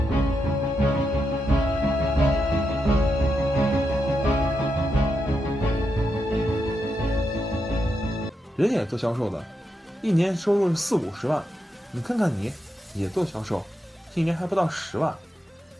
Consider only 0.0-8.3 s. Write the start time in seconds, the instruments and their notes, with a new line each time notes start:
0.09 synth drone C#2, double bass section C#2, cello section C#3, violin section G#3 G#5 E6 F6, viola section C#4, ambient pad E4 C#5 G#5, french horn section C#5, taiko
0.28 taiko low-mid
0.44 double bass section C#2, cello section C#3, viola section C#4, violin section E4, taiko low-mid
0.62 cello section C#3, viola section C#4, violin section C#4
0.78 double bass section C#2, cello section C#3, violin section G#3, viola section C#4
0.96 cello section C#3, viola section C#4, violin section C#4, taiko low-mid
1.13 double bass section C#2, cello section C#3, viola section C#4, violin section E4
1.31 cello section C#3, violin section C#4, viola section C#4
1.47 double bass section C#2, cello section C#3, violin section G#3, viola section C#4, french horn section E5, taiko
1.66 taiko low-mid
1.82 double bass section C#2, cello section C#3, viola section C#4, violin section E4
2.00 cello section C#3, viola section C#4, violin section C#4, taiko low-mid
2.17 double bass section C#2, cello section C#3, violin section G#3, viola section C#4, french horn section E5, taiko
2.34 taiko low-mid
2.51 double bass section C#2, cello section C#3, viola section C#4, violin section E4, taiko low-mid
2.68 cello section C#3, violin section C#4, viola section C#4
2.85 double bass section C#2, synth drone C#2, cello section C#3, violin section G#3 G#5, viola section C#4, ambient pad E4 G#5, french horn section C#5, taiko
3.03 taiko low-mid
3.20 double bass section C#2, cello section C#3, viola section C#4, violin section E4, taiko low-mid
3.37 cello section C#3, violin section C#4, viola section C#4
3.54 double bass section C#2, cello section C#3, violin section G#3, viola section C#4
3.72 cello section C#3, violin section C#4, viola section C#4, taiko low-mid
3.89 double bass section C#2, cello section C#3, viola section C#4, violin section E4
4.07 cello section C#3, viola section C#4, violin section C#4
4.23 double bass section C#2, cello section C#3, violin section G#3, viola section C#4, harp D5 D6, french horn section E5, taiko
4.41 taiko low-mid
4.58 double bass section C#2, cello section C#3, viola section C#4, violin section E4
4.76 cello section C#3, viola section C#4, violin section C#4, taiko low-mid
4.91 double bass section C#2, cello section C#3, violin section G#3, viola section C#4, french horn section E5, taiko
5.10 taiko low-mid
5.27 double bass section C#2, cello section C#3, viola section C#4, violin section E4, french horn section G#4, taiko low-mid
5.44 cello section C#3, violin section C#4, viola section C#4
5.61 synth drone A1, double bass section A1, cello section A2, violin section A3 A5 E6, viola section C#4, french horn section A4, ambient pad A5, taiko
5.78 taiko low-mid
5.96 double bass section A1, cello section A2, viola section C#4, violin section E4, taiko low-mid
6.13 cello section A2, violin section C#4, viola section C#4
6.30 double bass section A1, cello section A2, violin section A3 A6, viola section C#4
6.47 cello section A2, violin section C#4, viola section C#4, taiko low-mid
6.65 double bass section A1, cello section A2, viola section C#4, violin section E4
6.82 cello section A2, violin section C#4, viola section C#4
6.99 double bass section A1, cello section A2, violin section A3, viola section C#4, french horn section C#5, taiko
7.17 taiko low-mid
7.33 double bass section A1, cello section A2, viola section C#4, violin section E4
7.50 cello section A2, violin section C#4, viola section C#4, taiko low-mid
7.68 double bass section A1, cello section A2, violin section A3, viola section C#4, taiko
7.86 taiko low-mid
8.02 double bass section A1, cello section A2, viola section C#4, violin section E4, harp E5 E6, taiko low-mid
8.20 cello section A2, violin section C#4, viola section C#4